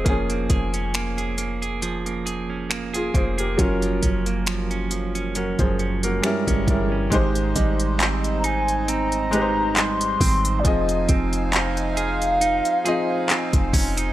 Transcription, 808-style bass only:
X:1
M:4/4
L:1/16
Q:"Swing 16ths" 1/4=68
K:Ab
V:1 name="808-style bass" clef=bass
F,,,2 F,,,12 F,,,2 | _G,,,2 G,,,6- G,,, G,,,3 z =G,,, G,,,2 | A,,,2 A,,,12 A,,,2 | F,,,2 F,,,6- F,,, z4 F,,, F,,,2 |]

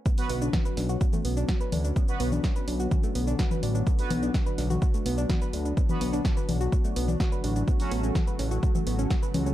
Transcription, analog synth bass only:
X:1
M:4/4
L:1/8
Q:1/4=126
K:Bm
V:1 name="Analog synth bass" clef=bass
z B,,, z B,,, z B,,, z D,, | z B,,, z B,,, z B,,, z A,,, | z B,,, z B,,, z B,,, z D,, | z B,,, z B,,, z B,,, z A,,, |
z A,,, z A,,, z A,,, z C,, |]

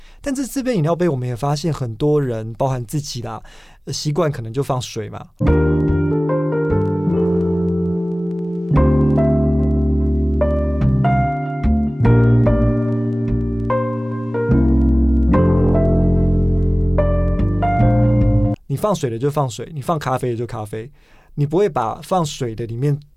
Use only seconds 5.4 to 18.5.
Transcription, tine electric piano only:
X:1
M:4/4
L:1/8
Q:"Swing 16ths" 1/4=73
K:Dm
V:1 name="Tine electric piano"
[_E,DFG]4 [F,=EGA]4 | [D,CDFG]8 | [B,,B,DG]6 [C,B,_DE]2 | [F,DGA]6 [B,,_A,Dc]2 |]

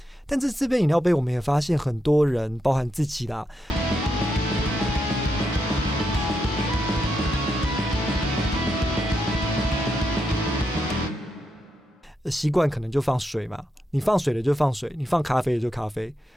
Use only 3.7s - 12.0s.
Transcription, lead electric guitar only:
X:1
M:4/4
L:1/16
Q:1/4=202
K:E
V:1 name="Lead electric guitar"
[Ee]3 [Ff] [Gg]4 [Aa]4 z2 [Gg]2- | [Gg]4 z8 z2 [Aa]2 | [Gg]4 [Aa]3 [Bb]4- [Bb] [cc']4 | [cc']4 [Bb]4 [Aa]2 [Ee]2 [Ff]4 |
[Ee]3 [Ee]4- [Ee] [Gg]2 [Ee]6- | [Ee]12 z4 | z16 |]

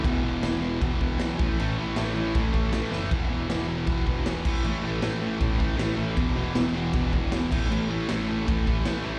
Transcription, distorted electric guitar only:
X:1
M:4/4
L:1/8
Q:1/4=157
K:Ador
V:1 name="Distorted electric guitar" clef=bass
[E,,B,,E,] [E,,B,,E,] [E,,B,,E,] [E,,B,,E,] [E,,B,,E,] [E,,B,,E,] [E,,B,,E,] [A,,E,A,] | [A,,E,A,] [A,,E,A,] [A,,E,A,] [A,,E,A,] [A,,E,A,] [A,,E,A,] [A,,E,A,] [A,,E,A,] | [E,,B,,E,] [E,,B,,E,] [E,,B,,E,] [E,,B,,E,] [E,,B,,E,] [E,,B,,E,] [E,,B,,E,] [A,,E,A,] | [A,,E,A,] [A,,E,A,] [A,,E,A,] [A,,E,A,] [A,,E,A,] [A,,E,A,] [A,,E,A,] [A,,E,A,] |
[E,,B,,E,] [E,,B,,E,] [E,,B,,E,] [E,,B,,E,] [E,,B,,E,] [E,,B,,E,] [E,,B,,E,] [A,,E,A,] | [A,,E,A,] [A,,E,A,] [A,,E,A,] [A,,E,A,] [A,,E,A,] [A,,E,A,] [A,,E,A,] [A,,E,A,] |]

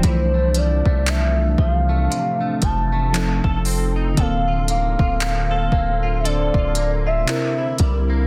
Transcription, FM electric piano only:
X:1
M:4/4
L:1/8
Q:"Swing 16ths" 1/4=58
K:F
V:1 name="FM electric piano"
[E,F,A,]6 [F,C_EA]2 | [D,B,CA]6 [C,CEB]2 |]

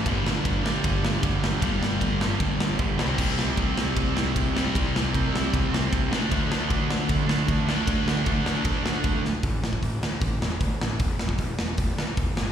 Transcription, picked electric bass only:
X:1
M:4/4
L:1/8
Q:1/4=154
K:A
V:1 name="Picked electric bass" clef=bass
=G,,, G,,, G,,, G,,, G,,, G,,, G,,,2 | =G,,, G,,, G,,, G,,, G,,, G,,, G,,, =C,, | =C,, C,, C,, C,, C,, C,, C,,2 | =C,, C,, C,, C,, C,, C,, C,, D,, |
D,, D,, D,, D,, D,, D,, D,,2 | D,, D,, D,, D,, D,, D,, D,,2 | A,,, A,,, A,,, D,, A,,, E,,, D,, A,,, | E,,, E,,, E,,, E,,, E,,, D,, E,,, =G,,, |]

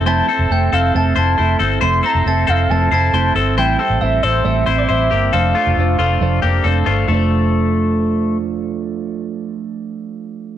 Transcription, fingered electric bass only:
X:1
M:4/4
L:1/16
Q:1/4=136
K:F
V:1 name="Fingered electric bass" clef=bass
F,,,2 z F,,, F,,,2 F,,,2 F,,,2 F,,,2 F,,,2 G,,,2 | F,,,2 z F,,, F,,,2 F,,,2 F,,,2 F,,,2 F,,,2 G,,,2 | A,,,2 z A,,, A,,,2 A,,,2 A,,,2 A,,,2 A,,,2 G,,,2 | F,,,2 z F,,, F,,,2 F,,,2 F,,,2 F,,,2 F,,,2 G,,,2 |
F,,,16- | F,,,16 |]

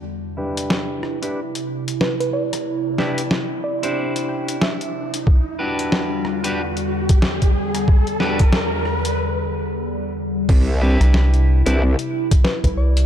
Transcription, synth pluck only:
X:1
M:4/4
L:1/16
Q:"Swing 16ths" 1/4=92
K:Clyd
V:1 name="Synth pluck"
z12 B B d z | z2 d z3 d z3 g z e4 | z16 | z16 |
z12 B B d z |]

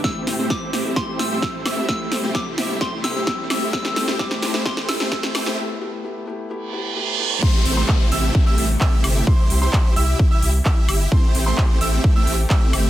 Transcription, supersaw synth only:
X:1
M:4/4
L:1/16
Q:1/4=130
K:Am
V:1 name="Supersaw synth"
[A,CEGc]3 [A,CEGc]3 [A,CEGe]2 [Cc]3 [A,CEGc]3 [A,CEGe]2 | [A,C]3 [A,CEGc]3 [A,CEGe]2 [A,CEGc]3 [A,CEGc]3 [A,CEGe]2 | C3 [A,CEGc] [A,CEGc]3 [A,CEGc] z3 [A,CEGc] [CEc]3 [A,CEGc] | z16 |
[A,CEGc]3 [A,CEGc]3 [A,CEGe]3 [A,CEGe]2 z [A,CEGe]4 | z3 [EGc]3 [EGe]3 [EGe]2 z [EGe]4 | [A,CEGc]3 [A,CEGc]3 [A,CEGe]3 [A,CEGe]2 z [A,CEGe]4 |]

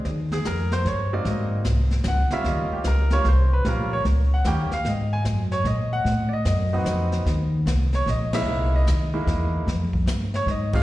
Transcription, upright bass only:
X:1
M:3/4
L:1/8
Q:"Swing" 1/4=150
K:Cphr
V:1 name="Upright bass" clef=bass
E,,2 F,,2 G,,2 | A,,2 C,,2 D,, z | E,, z D,,2 C,,2 | B,,,2 D,,2 E,, z |
A,,2 _G,,2 B,,2 | =A,,2 ^F,,2 =F,,2 | E,,2 C,,2 B,,,2 | C,,2 ^D,,2 =E,,2 |
F,,2 G,,2 A,,2 |]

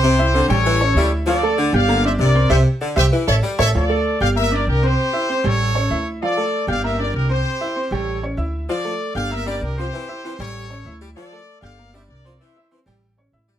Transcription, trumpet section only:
X:1
M:4/4
L:1/8
Q:1/4=194
K:Dm
V:1 name="Trumpet section"
[Gc]3 [A^c]4 z | [Ad]3 [df]2 [ce] [Bd]2 | [Gce] z2 [Gce] z [A^ce] z [Ace] | [Ad]3 [df] [Be] [Bd] [GB] [Gc]- |
[Gc]3 [A^c]4 z | [Ad]3 [df] [Be] [Bd] [GB] [Gc]- | [Gc]3 [A^c]2 z3 | [Ad]3 [df] [Be] [Bd] [GB] [Gc]- |
[Gc]3 [A^c]4 z | [Ad]3 [df]2 [ce] [Bd]2 | [ce]2 z6 |]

